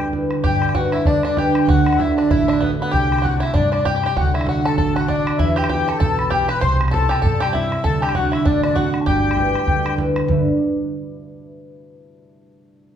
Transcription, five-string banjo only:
0.44 G4
0.75 F#4
0.93 E4
1.07 D4
1.25 D4
1.38 G4
1.69 F#4
2.00 E4
2.18 D4
2.31 E4
2.48 D4
2.61 B3
2.82 B3
2.91 G4
3.22 F#4
3.40 E4
3.54 D4
3.72 D4
3.85 G4
3.96 G4
4.06 G4
4.17 F#4
4.34 E4
4.49 F#4
4.65 A4
4.78 A4
4.96 F#4
5.08 D4
5.39 E4
5.56 G4
5.70 G4
5.88 A4
6.00 A4
6.30 G4
6.49 B4
6.61 C5
6.91 A4
7.09 G4
7.22 A4
7.40 G4
7.53 E4
7.84 A4
8.02 G4
8.15 F#4
8.32 E4
8.45 D4
8.64 D4
8.75 F#4
9.06 G4

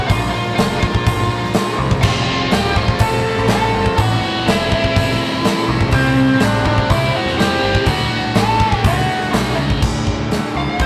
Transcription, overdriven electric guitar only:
2.03 F2 C3 F3 A3 C4 F4
2.28 F3 A3 C4 F4
2.51 F2 C3 F3 A3 C4 F4
2.76 F3 A3 C4 F4
3.50 F3 A3 C4 F4
3.74 F3 A3 C4 F4
3.99 A2 E3 A3 C4 E4 A4
4.22 A3 C4 E4 A4
4.47 A2 E3 A3 C4 E4 A4
4.71 A3 C4 E4 A4
5.44 A3 C4 E4 A4
5.68 A3 C4 E4 A4
5.92 C3 G3 C4 E4 G4 C5
6.15 C4 E4 G4 C5
6.40 C3 G3 C4 E4 G4 C5
6.64 C4 E4 G4 C5
7.38 C4 E4 G4 C5
7.63 C4 E4 G4 C5
7.86 D2 A2 D3 A3 F#4
8.11 D3 A3 F#4
8.35 D2 A2 D3 A3 F#4
8.59 D3 A3 F#4
9.34 A2 D3 A3 F#4
9.58 D3 A3 F#4

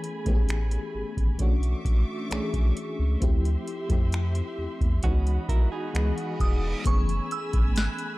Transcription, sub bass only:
0.26 A1
0.95 G#1
1.17 G#1
1.40 B1
1.85 A1
2.31 B1
2.54 B1
2.99 C#2
3.22 D2
3.90 F2
4.58 E2
4.81 E2
5.04 C#2
5.49 B1
5.95 C#2
6.40 E1
6.86 F#1
7.54 G#1

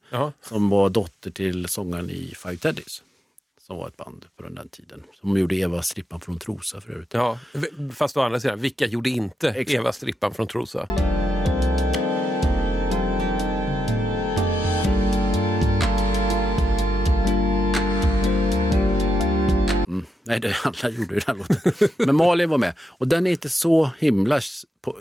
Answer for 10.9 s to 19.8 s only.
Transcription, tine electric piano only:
Already playing: G3 G5
10.97 G3 A#3 D4 D#4 D5
11.45 C4 C5
11.94 C4 C5
12.90 G3 G4
14.83 G3 A#3 D4 F4
14.87 A4
17.25 G3 A#3 D4 F4
17.29 A#4
18.22 G3 A#3 D4 F4
18.26 C5
18.70 G3 A#3 D4 F4
18.75 G4

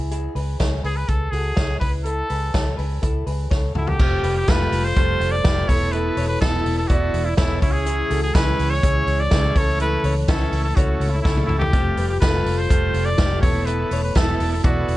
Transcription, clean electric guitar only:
Already playing: E4 G#4
0.11 E4 G#4
0.36 G#4 B4
0.60 G#4 C#5
0.84 G#4 B4
1.32 F#4 A4
1.56 G#4 C#5
1.80 E4 B4
2.05 E4 A4
2.30 G#4 B4
2.54 A4 C#5
2.77 G#4 B4
3.02 E4 A4
3.26 G#4 B4
3.51 A4 C#5
3.75 F#4 A4
3.99 C4 G4
4.24 G4 B4
4.48 F4 A4
4.97 A4 C5
5.46 G4 B4
5.70 E4 A4
5.94 E4 A4
6.17 A4 C#5
6.42 E4 B4
6.90 B4 D5
7.38 G#4 C#5
7.87 E4 G#4
8.10 F#4 A4
8.35 E4 G#4
8.83 G#4 C#5
9.32 G#4 B4
9.56 E4 A4
9.81 E4 A4
10.05 A4 C#5
10.29 E4 B4
10.77 A4 C#5
11.25 E4 A4
11.73 C4 G4
11.97 G4 B4
12.22 F4 A4
12.69 A4 C5
13.18 G4 B4
13.43 E4 A4
13.67 E4 A4
13.93 A4 C#5
14.16 E4 B4
14.65 B4 D5

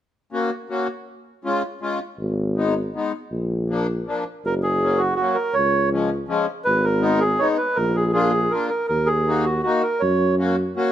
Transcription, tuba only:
2.19 G#1
3.32 A#1
4.45 F#1
5.56 C#2
6.66 G#1
7.77 A#1
8.90 D#2
10.02 F#2

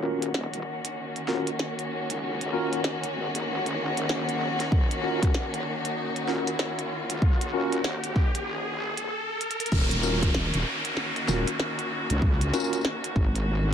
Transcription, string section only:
Already playing: D#3 A#3 C#4 F#4
9.72 D#3 A#3 C#4 F#4

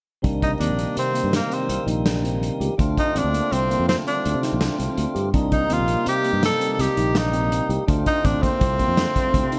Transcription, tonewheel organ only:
0.22 C3 D#3 G3 A#3
2.77 D3 A3 C4 F4
5.32 C3 G3 A#3 D#4
7.87 D3 A3 C4 F4

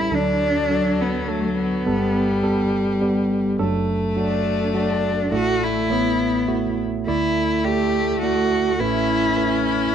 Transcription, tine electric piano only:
Already playing: A1 A2 G3 C#4 A4 B4
0.11 D2 D3 F#3 D4 A4
0.70 F#3 D4 A4
1.28 F#3 D4 A4
1.86 G1 G2 G3 B3 A4
2.43 G3 B3 A4
3.01 G3 B3 G4
3.59 F#1 F#2 F#3 D4 A4
4.16 F#3 D4 F#4
4.74 F#3 D4 F#4
5.32 A1 A2 A3 E4 D5
5.89 A1 A2 A3 E4 C#5
6.48 A3 E4 F#4
7.07 D2 D3 A3 E4 D5
7.65 A3 E4 D5
8.23 A3 E4 D5
8.80 A1 A2 A3 E4 B4
9.37 A3 E4 B4

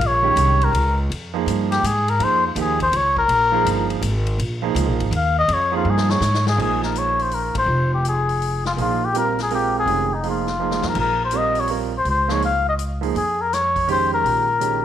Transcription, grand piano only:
0.22 D#3 G#3 C#4 G4
1.34 F3 A#3 D#4 G#4
2.19 F3 A#3 D#4 G#4
2.56 F3 A#3 D#4 G4
3.52 F3 A#3 D#4 G#4
4.62 F3 A#3 D#4 G#4
5.72 F3 A#3 D#4 G#4
6.56 F3 A#3 D#4 G#4
8.77 F3 A#3 D#4 G#4
9.14 G3 C4 F4 A#4
9.50 G#3 C4 F4 A#4
9.86 D#3 G#3 C#4 G4
10.23 F3 A#3 D#4 G#4
10.59 F3 A#3 D#4 G#4
11.32 G3 C4 F4 A#4
11.69 G3 C4 F4 A#4
12.28 F3 A#3 D#4 G#4
13.01 F3 A#3 D#4 G#4
13.87 D#3 G#3 C#4 G4
14.59 D#3 G#3 C#4 G4

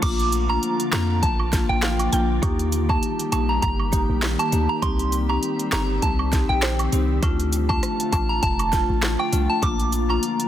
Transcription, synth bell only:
0.03 D6
0.49 A#5
0.92 A#5
1.22 A5
1.69 G5
2.89 A5
3.32 A5
3.49 A#5
3.62 A#5
4.39 A5
4.69 A#5
4.82 C6
5.29 A#5
5.73 A#5
6.02 A5
6.49 G5
7.69 A5
8.12 A5
8.29 A#5
8.43 A5
9.19 G5
9.50 A5
9.63 D6
10.10 A#5

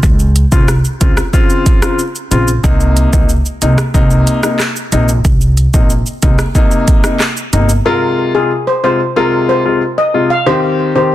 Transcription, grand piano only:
0.52 C#3 C4 F4
1.00 C#3 C4 F4
1.33 C#3 C4 F4
1.82 C#3 C4 F4
2.31 C#3 C4 F4
2.63 C3 A#3 D#4
3.12 C3 A#3 D#4
3.62 C3 A#3 D#4
3.94 C3 A#3 D#4
4.43 C3 A#3 D#4
4.92 C3 A#3 D#4
5.74 C3 A#3 D#4
6.22 C3 A#3 D#4
6.55 C3 A#3 D#4
7.04 C3 A#3 D#4
7.53 C3 A#3 D#4
7.85 C3 G#3 F4
8.34 C3 G#3 F4
8.83 C3 G#3 F4
9.16 C3 G#3 F4
9.65 C3 G#3 F4
10.14 C3 G#3 F4
10.46 D#3 C4 G4
10.95 D#3 C4 G4

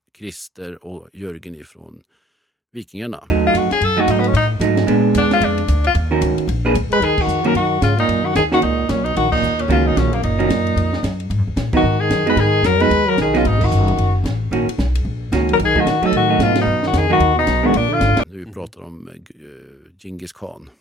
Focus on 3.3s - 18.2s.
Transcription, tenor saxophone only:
3.47 F4
3.57 F#4
3.72 G#4
3.84 A4
4.00 F#4
4.11 D#4
4.19 B3
4.27 C#4
4.37 D#4
5.17 D4
5.33 F4
5.44 D4
5.87 F4
6.93 B4
7.04 G#4
7.21 F#4
7.47 A#4
7.56 F#4
7.83 F4
7.99 D#4
8.25 F#4
8.36 G#4
8.54 F#4
8.63 D#4
8.89 C#4
9.04 D#4
9.17 F#4
9.32 D#4
9.60 C#4
9.72 F4
9.87 D#4
9.98 C#4
10.14 A#3
10.24 D#4
11.76 F#4
12.00 G#4
12.29 B4
12.40 G#4
12.66 A#4
12.82 B4
13.09 A#4
13.21 G#4
13.37 F4
13.47 D#4
13.64 F#4
15.53 A#4
15.65 G#4
15.80 F#4
16.06 A4
16.17 F#4
16.42 F4
16.61 D#4
16.87 F#4
16.98 G#4
17.13 F#4
17.39 D#4
17.66 F#4
17.77 D4
17.93 F4
18.20 D4

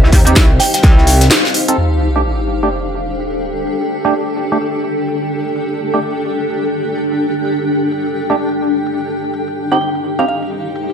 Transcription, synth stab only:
0.27 C4 D#4 G4
1.68 C4 D#4 A4
2.16 A3 D4 G4
2.63 A3 D4 G4
4.05 A3 D4 G4
4.52 A3 D4 G4
5.94 A3 D4 G4
8.30 A3 D4 G4
9.72 C4 D#4 G4
10.19 C4 D#4 G4

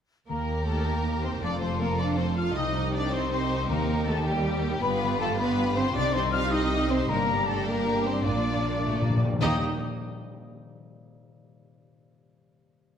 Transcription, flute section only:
0.28 A#5
0.67 A5
0.86 A#5
1.24 C6
1.45 D6
1.62 C6
1.82 A#5
2.01 D6
2.19 C6
2.38 F6
2.57 D#6
2.94 D6
3.13 C6
3.33 C6
3.69 A#5
4.09 A5
4.27 G5
4.82 B5
5.21 A5
5.38 B5
5.76 C6
5.94 D6
6.14 C6
6.32 F6
6.51 D#6
6.90 C6
7.09 A#5
7.47 A5
7.66 A#5
8.06 C6
8.24 D6
9.42 D#6

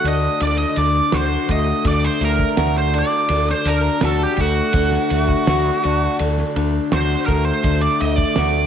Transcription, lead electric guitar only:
0.08 D#5
0.42 D5
0.58 D#5
0.78 D5
1.14 C5
1.51 D#5
1.87 D5
2.04 C5
2.25 A#4
2.78 C5
2.99 D5
3.51 C5
3.67 A#4
4.05 A4
4.23 G4
4.41 F#4
6.93 C5
7.26 A#4
7.45 C5
7.81 D5
8.01 D#5
8.16 D5

